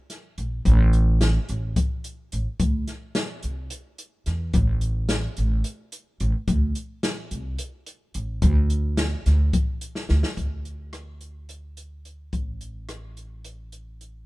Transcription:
0.10 snare, closed hi-hat
0.38 upright bass A#1, closed hi-hat
0.65 upright bass A1, kick, closed hi-hat
0.93 closed hi-hat
1.21 snare, closed hi-hat
1.49 upright bass A1, closed hi-hat
1.76 kick, closed hi-hat
2.04 closed hi-hat
2.32 upright bass A1, closed hi-hat
2.60 upright bass D2, kick, closed hi-hat
2.88 snare, closed hi-hat
3.15 snare, closed hi-hat
3.43 upright bass C2, closed hi-hat
3.70 closed hi-hat
3.98 closed hi-hat
4.26 upright bass E2, snare, closed hi-hat
4.53 upright bass A1, kick, closed hi-hat
4.81 closed hi-hat
5.09 snare, closed hi-hat
5.37 upright bass A1, closed hi-hat
5.64 closed hi-hat
5.92 closed hi-hat
6.20 upright bass A1, closed hi-hat
6.48 upright bass D2, kick, closed hi-hat
6.75 closed hi-hat
7.03 snare, closed hi-hat
7.31 upright bass C2, closed hi-hat
7.59 closed hi-hat
7.86 closed hi-hat
8.14 upright bass A1, closed hi-hat
8.42 upright bass D2, kick, closed hi-hat
8.70 closed hi-hat
8.97 snare, closed hi-hat
9.26 upright bass D2, snare, closed hi-hat
9.53 kick, closed hi-hat
9.81 closed hi-hat
9.95 snare
10.09 upright bass D2, snare
10.23 snare
10.37 upright bass D2, kick, closed hi-hat
10.65 closed hi-hat
10.93 cross-stick, closed hi-hat
11.21 closed hi-hat
11.49 closed hi-hat
11.77 closed hi-hat
12.05 closed hi-hat
12.33 upright bass A1, kick, closed hi-hat
12.61 closed hi-hat
12.89 cross-stick, closed hi-hat
13.17 closed hi-hat
13.45 closed hi-hat
13.72 closed hi-hat
14.01 closed hi-hat

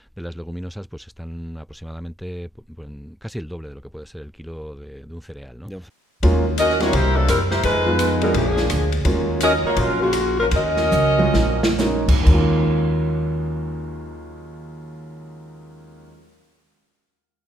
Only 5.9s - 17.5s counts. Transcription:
6.23 upright bass D#2, grand piano F#3 G#3 A#3 C#4 F4, kick, ride
6.58 saxophone section C#4 F#4 A#4 D#5, hi-hat pedal, ride
6.70 snare
6.80 grand piano G3 A#3 C4 D4 E4, saxophone section A#3 F4 F#4 C#5, snare, ride
6.93 upright bass C2, saxophone section A#3 E4 G4 C5, kick, ride
7.16 saxophone section F#3 A#3 D4 A4
7.28 upright bass F#2, saxophone section G3 C4 E4 A#4, cross-stick, hi-hat pedal, ride
7.51 saxophone section A#3 E4 G4 C5, snare
7.63 upright bass F2, saxophone section G#3 D#4 F4 B4, kick, ride
7.86 grand piano F3 G#3 B3 D#4 F4
7.99 hi-hat pedal, ride
8.21 grand piano F3 G#3 A#3 D4 G#4, saxophone section F#3 B3 D#4 A#4, ride
8.34 upright bass A#1, saxophone section F3 A#3 D4 G#4, kick, ride
8.57 snare
8.70 upright bass D2, cross-stick, hi-hat pedal, ride
8.92 ride
9.05 upright bass D#2, grand piano F#3 G#3 A#3 C#4 F4, kick, ride
9.41 saxophone section C#4 F#4 A#4 D#5, hi-hat pedal, ride
9.63 saxophone section A#3 F4 F#4 C#5, muted upright bass stroke
9.77 upright bass A#1, saxophone section F#3 C#4 F4 A#4, kick, ride
10.02 saxophone section C#3 A#3 F4 F#4
10.13 cross-stick, hi-hat pedal, ride
10.40 saxophone section F#3 C#4 F4 A#4
10.51 upright bass D#2, saxophone section C#4 F#4 A#4 D#5, kick, ride
10.77 snare
10.91 upright bass C#2, hi-hat pedal, high tom
11.18 grand piano F#3 G#3 A#3 C#4 F4, high tom
11.34 upright bass A#1, snare
11.63 snare
11.78 grand piano F#3 G#3 A#3 C#4 D#4, snare, hi-hat pedal
12.08 upright bass E2, kick, crash
12.22 grand piano D#2 D#3
12.26 upright bass D#2, grand piano F#3 G#3, kick, crash
12.31 grand piano C#4 F4

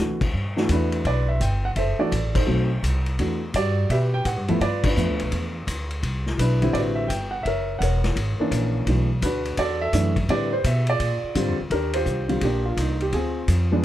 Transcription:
Already playing: upright bass D2, grand piano C4 A4
0.00 grand piano E3 A3 D4 F#4
0.21 kick, crash
0.34 upright bass G2, kick
0.57 grand piano E3 A3 D4 F#4, snare
0.69 upright bass E2, grand piano E4 B4, kick, hi-hat pedal, ride
0.73 grand piano D4
0.92 ride
1.05 upright bass B1, grand piano B4 D5, kick, ride
1.29 grand piano E5
1.40 upright bass G1, grand piano G5, kick, hi-hat pedal, ride
1.65 grand piano F#5
1.76 upright bass F#1, grand piano A4 C5 E5, kick, ride
1.99 grand piano E3 A3 D4 F#4 A4 D5, muted upright bass stroke
2.11 upright bass A1, kick, hi-hat pedal, ride
2.35 grand piano D#4 A4 C5, kick, crash
2.47 upright bass B1, grand piano F#3 A3 C4 D#4
2.83 upright bass C2, kick, hi-hat pedal, ride
3.06 ride
3.18 upright bass E2, grand piano E3 A3 D4 F#4, kick, ride
3.54 upright bass G2, grand piano F#4 G4 D5, kick, hi-hat pedal, ride
3.89 upright bass B2, grand piano G4 B4 E5, kick, ride
4.14 grand piano G5
4.25 upright bass A2, grand piano F#5, kick, hi-hat pedal, ride
4.37 upright bass G2
4.48 upright bass E2, grand piano F3 A3 B3 E4 E5, ride
4.60 upright bass G2, grand piano F4 B4 D5, kick, ride
4.84 grand piano D4 F4 B4, kick, crash
4.96 upright bass F2, grand piano F3 A3 B3 E5, hi-hat pedal
5.09 upright bass D2
5.20 upright bass B1, ride
5.32 upright bass E2, kick, ride
5.67 upright bass D2, kick, hi-hat pedal, ride
5.91 ride
6.02 upright bass C2, kick, ride
6.26 snare
6.38 upright bass B1, grand piano D4 E4 B4, kick, hi-hat pedal, ride
6.62 grand piano D3 G3 C4 E4, ride
6.73 upright bass A1, grand piano F#4 B4 D5, kick, ride
6.95 grand piano E5
7.08 upright bass G1, grand piano G5, kick, hi-hat pedal, ride
7.31 grand piano F#5
7.43 upright bass F#1, grand piano E5, kick, ride
7.47 grand piano A#4 C#5
7.79 upright bass E1, grand piano C#5 F#5, kick, hi-hat pedal, ride
7.83 grand piano A#4
8.04 snare, ride
8.16 upright bass G#1, kick, ride
8.38 grand piano E3 A#3 C#4 D4, muted upright bass stroke
8.51 upright bass A#1, kick, hi-hat pedal, ride
8.86 upright bass B1, grand piano E3 A3 D4 F#4, kick, ride
9.22 upright bass D2, grand piano D4 F#4 B4, kick, hi-hat pedal, ride
9.45 ride
9.57 upright bass E2, grand piano F#4 A4 D5, kick, ride
9.81 grand piano A4 E5
9.93 upright bass F#2, grand piano E3 A3 D4 A4, kick, hi-hat pedal, ride
10.16 kick, ride
10.28 upright bass A2, grand piano D3 G3 C4 E4 G4 B4 D5, kick, ride
10.53 grand piano C5
10.64 upright bass B2, grand piano E5, kick, hi-hat pedal, ride
10.87 grand piano F4 G#4 D5, ride
10.99 upright bass A#2, kick, ride
11.23 muted upright bass stroke
11.35 upright bass G#2, grand piano D3 G3 C4 F4, kick, hi-hat pedal, ride
11.48 upright bass F2
11.60 upright bass D2
11.70 upright bass D#2, grand piano D4 G4 A#4, kick, ride
11.93 grand piano F4 G4 C5, ride
12.05 upright bass C2, kick, hi-hat pedal
12.29 grand piano D3 G3 C4 F4, ride
12.41 upright bass A#1, grand piano A#3 D4 G4, kick, ride
12.66 grand piano F4
12.77 upright bass C2, grand piano D#4, kick, hi-hat pedal, ride
13.01 grand piano G4, ride
13.12 upright bass D2, grand piano C4 F4 G#4, kick, ride
13.48 upright bass F2, kick, hi-hat pedal, ride
13.72 grand piano F3 G#3 B3 D4

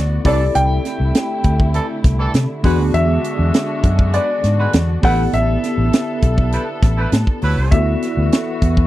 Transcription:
Already playing: fingered electric bass D2, string section E3 B3 F#4, tine electric piano B3 E4 F#4 A4 D5, grand piano D5
0.24 fingered electric bass C2, string section D3 A3 E4, horn section E3 D4 A4, tine electric piano C4 E4 G4 A4 C#5, grand piano D5, kick, open hi-hat
0.32 tine electric piano D5
0.55 fingered electric bass C2, grand piano G5, closed hi-hat
0.85 snare, closed hi-hat
1.00 fingered electric bass C2
1.15 snare, closed hi-hat
1.44 fingered electric bass D2, kick, closed hi-hat
1.60 kick
1.74 horn section E3 D4 A4, closed hi-hat
2.04 fingered electric bass C2, kick, snare, closed hi-hat
2.19 horn section E3 D4 A4
2.34 fingered electric bass C3, snare, closed hi-hat
2.63 fingered electric bass E2, string section G#3 D4 F#4, horn section G#3 F#4 B4, tine electric piano B3 D4 F#4 G#4 D5, kick, open hi-hat
2.79 fingered electric bass D2
2.94 fingered electric bass E2, grand piano E5, closed hi-hat
3.24 closed hi-hat
3.39 fingered electric bass E2
3.54 snare, closed hi-hat
3.83 fingered electric bass F#2, kick, closed hi-hat
3.99 kick
4.13 horn section G#3 F#4 B4, grand piano D5, closed hi-hat
4.44 fingered electric bass G#2, snare, closed hi-hat
4.59 horn section G#3 F#4 B4
4.73 fingered electric bass E2, snare, closed hi-hat
5.02 fingered electric bass A1, horn section G3 E4 B4, tine electric piano B3 E4 G4 A4 D5, string section B3 A4, grand piano F#5, kick, open hi-hat
5.33 fingered electric bass A1, grand piano E5, closed hi-hat
5.64 snare, closed hi-hat
5.78 fingered electric bass A1
5.93 snare, closed hi-hat
6.22 fingered electric bass B1, kick, closed hi-hat
6.38 kick
6.52 horn section G3 E4 B4, closed hi-hat
6.83 fingered electric bass A1, kick, snare, closed hi-hat
6.98 horn section G3 E4 B4
7.12 fingered electric bass A2, snare, closed hi-hat
7.27 kick
7.42 fingered electric bass D2, horn section F#3 E4 B4, open hi-hat
7.57 fingered electric bass C2
7.71 fingered electric bass D2, string section E3 B3 F#4, tine electric piano B3 E4 F#4 A4 D5, grand piano E5, kick, closed hi-hat
8.02 snare, closed hi-hat
8.17 fingered electric bass D2
8.32 snare, closed hi-hat
8.62 fingered electric bass E2, kick, closed hi-hat
8.77 kick

